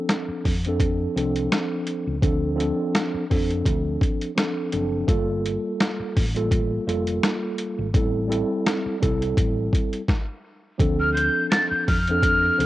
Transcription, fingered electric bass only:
0.28 muted fingered electric bass stroke
0.46 F2
1.16 C2
2.07 C#2
2.23 D2
3.14 muted fingered electric bass stroke
3.31 F2
3.66 D2
4.73 F#1
5.08 G1
6.00 muted fingered electric bass stroke
6.17 A1
6.87 F1
7.79 G#1
7.94 A1
8.86 muted fingered electric bass stroke
9.03 C2
9.37 A1
10.80 D2
11.71 muted fingered electric bass stroke
11.88 F2
12.59 C2

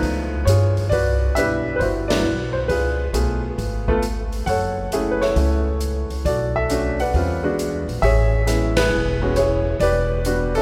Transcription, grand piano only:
Already playing: F3 A3 B3 D#4 F4 B4
0.45 F4 G#4 C#5
0.89 F#4 B4 D5
1.35 G3 B3 D4 E4 G4 B4 E5
1.76 B4 C5
1.82 E4 F#4
2.08 F#3 B3 D4 E4 F#4 B4 D5
2.53 C5
2.68 F4 G#4 B4
3.13 A3 B3 F4 G#4
3.88 A3 B3 F4 A4
4.46 A4 C#5 F#5
4.93 A3 C#4 E4 G#4
5.11 B4
5.22 E4 A4 C#5
5.37 A3 C#4 E4 A4
6.25 F#4 A4 D5
6.56 A4 E5
6.70 A3 C#4 D4 F#4
7.00 B4 D5 F#5
7.15 G3 C4 C#4 F4
7.43 G#3 B3 D4 F#4
8.02 G#4 C#5 E5
8.47 G#3 B3 C#4 E4
8.77 E4 G#4 B4
9.22 G#3 B3 C#4 F#4
9.36 E4 G#4 C#5
9.80 G4 B4 D5
10.26 G3 B3 D4 F#4
10.55 C#4 E4 A4

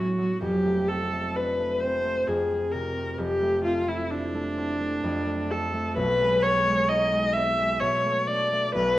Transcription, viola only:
Already playing: F#4
0.42 G4
0.88 A4
1.35 B4
1.80 C5
2.27 G#4
2.72 A#4
3.19 G4
3.64 F4
3.88 E4
4.11 D4
5.51 A4
5.97 B4
6.42 C#5
6.89 D#5
7.33 E5
7.80 C#5
8.28 D5
8.74 B4

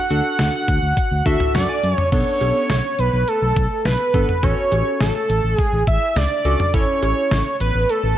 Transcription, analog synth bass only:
0.10 D2
0.39 D2
0.68 D2
0.82 D2
1.11 D2
1.26 D2
1.55 F#2
1.83 F#2
2.12 B1
2.41 B1
2.70 B1
2.99 B1
3.13 B1
3.42 B1
3.56 B1
3.85 B1
4.14 G#1
4.43 A1
4.72 A1
5.01 A1
5.29 A1
5.44 A1
5.73 A1
5.87 A1
6.16 C#2
6.45 C#2
6.74 A1
7.03 A1
7.31 A1
7.60 A1
7.75 A1
8.04 A1

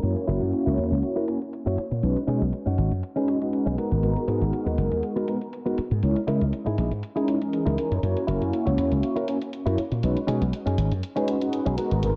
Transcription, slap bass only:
0.03 F#2
0.28 F#1
0.41 F#2
0.66 C#2
0.78 E2
0.91 C#2
1.66 F#2
1.78 muted slap bass stroke
1.91 A#2
2.03 B1
2.28 B2
2.41 B1
2.66 F#2
2.78 G#1
2.91 F#2
3.66 B1
3.91 G#1
4.03 G#1
4.28 G#2
4.41 G#1
4.66 D#2
4.78 F#1
4.91 D#2
5.78 muted slap bass stroke
5.91 G#2
6.03 C#2
6.28 C#3
6.41 C#2
6.66 G#2
6.78 A#1
6.91 G#2
7.66 C#2
7.91 F#2
8.03 F#2
8.28 F#1
8.41 F#2
8.67 C#2
8.78 E2
8.91 C#2
9.66 F#2
9.78 muted slap bass stroke
9.92 A#2
10.03 B1
10.28 B2
10.41 B1
10.66 F#2
10.78 G#1
10.91 F#2
11.66 B1
11.91 G#1
12.03 G#1

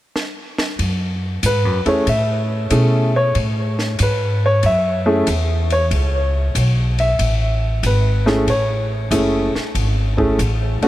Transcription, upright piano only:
1.46 B4
1.86 A3 C#4 E4 G#4 C#5
2.09 E5
2.71 A3 C#4 E4 G#4
3.16 C#5
4.02 B4
4.46 C#5
4.66 E5
5.06 A3 C#4 E4 G#4
5.72 C#5
7.00 E5
7.86 B4
8.26 A3 C#4 E4 G#4
8.50 C#5
9.11 A3 C#4 E4 G#4
10.17 A3 C#4 E4 G#4
10.82 A3 C#4 D4 F#4

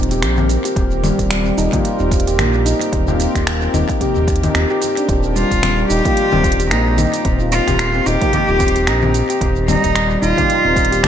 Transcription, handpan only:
0.11 G4
0.38 C4
0.65 G4
0.76 C4
1.04 G3
1.31 G3
1.58 D#4
1.73 F4
2.00 C4
2.27 G4
2.39 A#3
2.66 D#4
2.93 C4
3.08 F4
3.35 G4
3.62 C4
3.74 D#4
4.01 G4
4.28 G4
4.44 D#4
4.55 C4
4.70 G4
4.82 G4
4.97 D4
5.09 C4
5.36 G3
5.63 G3
5.90 D#4
6.05 F4
6.33 C4
6.60 G4
6.71 A#3
6.98 D#4
7.25 C4
7.41 F4
7.68 G4
7.95 C4
8.06 D#4
8.34 G4
8.61 C4
8.76 G4
9.03 C4
9.30 G4
9.41 C4
9.68 G3
9.95 G3
10.22 D#4
10.38 F4
10.65 C4
10.92 G4
11.03 A#3

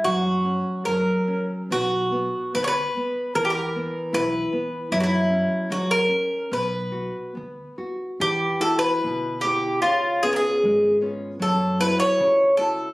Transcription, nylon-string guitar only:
0.06 F#3
0.45 C#4
0.85 F#3
1.27 C#4
1.70 B3
2.12 B3
2.54 B3
2.97 B3
3.36 E3
3.76 B3
4.13 E4
4.53 B3
4.92 F#3
5.30 C#4
5.70 F#3
6.08 C#4
6.51 B3
6.92 F#4
7.35 B3
7.78 F#4
8.20 E3
8.60 E4 F#4 G4
9.04 B2
9.44 E4 G4 F#5
9.84 C#3
10.23 B3 C#4 F4
10.64 G#3
11.01 B3 C#4 F4
11.39 F#3
11.80 E4 F#4 A4
12.20 C#3
12.58 E4 F#4 A4

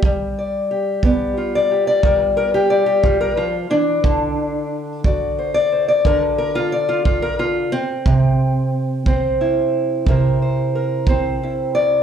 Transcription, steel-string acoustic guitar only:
0.05 G3
0.39 D5
0.71 G4
1.04 B3 D5
1.38 F4
1.55 D5
1.71 G4
1.87 D5
2.03 G3 A#4
2.37 A#4
2.54 G4
2.70 D5
2.86 G4
3.03 G3 F4
3.21 A#4
3.37 F3 F4
3.70 E3 D4
4.04 D3
5.05 F#4 D5
5.39 C5
5.54 D5
5.72 C5
5.88 D5
6.05 D3 A#4
6.38 A#4
6.55 F4
6.72 D5
6.89 F4
7.05 F4
7.22 A#4
7.39 F4
7.72 C4
8.06 C3
9.07 C4 C5
9.41 E4
10.08 C3 E4 A#4 C5
10.42 C5
10.75 A#4
11.09 C4 C5
11.43 E4
11.75 D5

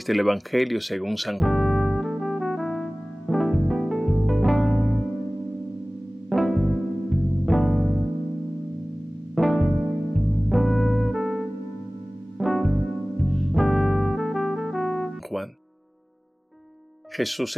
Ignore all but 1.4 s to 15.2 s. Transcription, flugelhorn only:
1.43 G4
2.03 A4
2.20 G4
2.40 F#4
2.57 E4
3.33 G4
10.54 B4
11.14 A4
12.45 F#4
13.59 G4
14.17 A4
14.34 G4
14.56 A4
14.73 F#4

